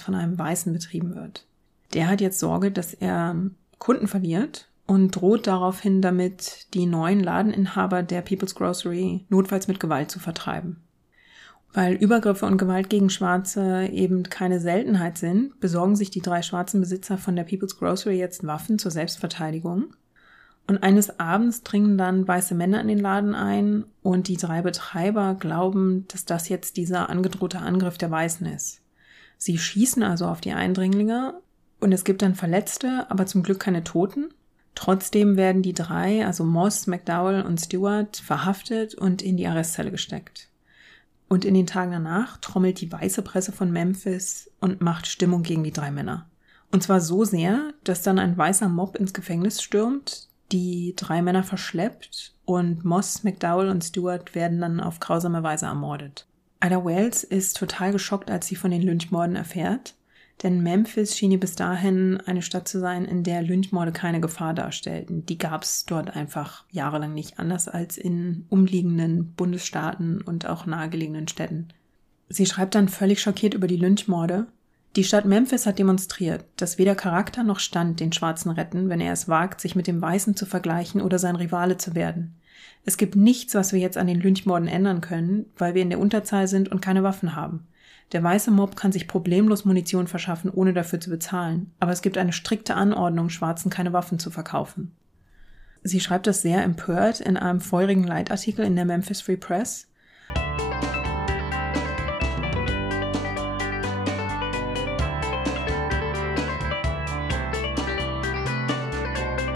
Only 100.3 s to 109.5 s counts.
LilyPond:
<<
  \new Staff \with { instrumentName = "Clean electric guitar" } { \time 5/4 \key c \lydian \tempo 4 = 130 e''8 a'16 c''8 e''16 a'8 g'16 a'16 g'8 b'16 c''8 d''16 e''8 d''16 b'16 | b'8 g'16 d''8 g'16 d''8 g'16 g'16 b'8 d''16 a'8 b'16 b'8 b'16 d''16 | e''8 a'16 c''8 e''16 a'8 g'16 a'16 g'8 b'16 c''8 d''16 e''8 d''16 b'16 | c''8 a'16 d''8 g'16 d''8 g'16 g'16 b'8 d''16 a'8 b'16 c''8 c''16 d''16 | }
  \new Staff \with { instrumentName = "Clean electric guitar" } { \time 5/4 \key c \lydian << { r4 c'4 e'8 c'8 e'8 e'4. | r4 b4 d'8 b8 fis'8 d'4. | <g c' e'>4 c'4 e'8 c'8 e'8 e'4. | <e a d' e'>4 g16 a8. b16 d'16 a8 fis'8 d'4. | } \\ { d8 g4 g2~ g8 e8 fis8 | g,8 d4 d2~ d8 b,8 c8 | d8 g4 g2~ g8 e8 d8 | c8 e4 e2~ e8 b,8 c8 | } >> }
  \new Staff \with { instrumentName = "Fingered electric bass" } { \clef bass \time 5/4 \key c \lydian d,8 c,4 d,8 d,4. d,16 r16 c,4 | g,,4. g,,4 g,4 g,,4. | d,8 c,4 d,8 d,4. d,16 r16 d,4 | c,4. c,4 c4 c,4. | }
  \new DrumStaff \with { instrumentName = "Drums" } \drummode { \time 5/4 <hh bd>8 hh8 <hh sn>8 <hh bd>8 <hh bd>8 hh8 <hh sn>8 <hh bd>8 \tuplet 3/2 { <bd sn>8 toml8 tomfh8 } | <hh bd>8 hh8 <hh sn>8 hh8 hh8 <hh sn>8 <hh sn>8 hh8 hh8 hh8 | <hh bd>8 hh8 <hh sn>8 <hh bd sn>8 <hh bd>8 hh8 <hh sn>8 <hh bd>8 <hh bd>8 hh8 | <hh bd>8 hh8 <hh sn>8 hh8 hh8 hh8 <hh sn>8 <hh sn>8 hh8 hh8 | }
>>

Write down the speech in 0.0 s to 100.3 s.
von einem Weißen betrieben wird. Der hat jetzt Sorge, dass er Kunden verliert und droht daraufhin damit, die neuen Ladeninhaber der People's Grocery notfalls mit Gewalt zu vertreiben. Weil Übergriffe und Gewalt gegen Schwarze eben keine Seltenheit sind, besorgen sich die drei schwarzen Besitzer von der People's Grocery jetzt Waffen zur Selbstverteidigung. Und eines Abends dringen dann weiße Männer in den Laden ein und die drei Betreiber glauben, dass das jetzt dieser angedrohte Angriff der Weißen ist. Sie schießen also auf die Eindringlinge und es gibt dann Verletzte, aber zum Glück keine Toten. Trotzdem werden die drei, also Moss, McDowell und Stewart, verhaftet und in die Arrestzelle gesteckt. Und in den Tagen danach trommelt die weiße Presse von Memphis und macht Stimmung gegen die drei Männer. Und zwar so sehr, dass dann ein weißer Mob ins Gefängnis stürmt, die drei Männer verschleppt und Moss, McDowell und Stewart werden dann auf grausame Weise ermordet. Ida Wells ist total geschockt, als sie von den Lynchmorden erfährt denn Memphis schien ihr bis dahin eine Stadt zu sein, in der Lynchmorde keine Gefahr darstellten. Die gab es dort einfach jahrelang nicht, anders als in umliegenden Bundesstaaten und auch nahegelegenen Städten. Sie schreibt dann völlig schockiert über die Lynchmorde. Die Stadt Memphis hat demonstriert, dass weder Charakter noch Stand den Schwarzen retten, wenn er es wagt, sich mit dem Weißen zu vergleichen oder sein Rivale zu werden. Es gibt nichts, was wir jetzt an den Lynchmorden ändern können, weil wir in der Unterzahl sind und keine Waffen haben. Der weiße Mob kann sich problemlos Munition verschaffen, ohne dafür zu bezahlen, aber es gibt eine strikte Anordnung, Schwarzen keine Waffen zu verkaufen. Sie schreibt das sehr empört in einem feurigen Leitartikel in der Memphis Free Press.